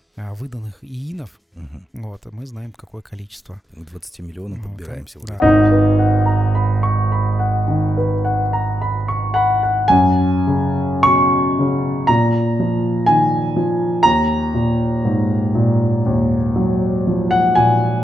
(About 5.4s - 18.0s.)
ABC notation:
X:1
M:4/4
L:1/16
Q:1/4=59
K:F#
V:1 name="Grand piano"
D12- D2 f2 | g4 c'4 a4 g4 | a12- a f g2 |]
V:2 name="Grand piano" clef=bass
[G,,,G,,] B f a b c' b f D, B f a b c' b f | F,,2 C,2 B,,2 C,2 A,,2 E,2 D,2 E,2 | D,,2 A,,2 G,,2 A,,2 D,,2 F,2 E,2 A,,2 |]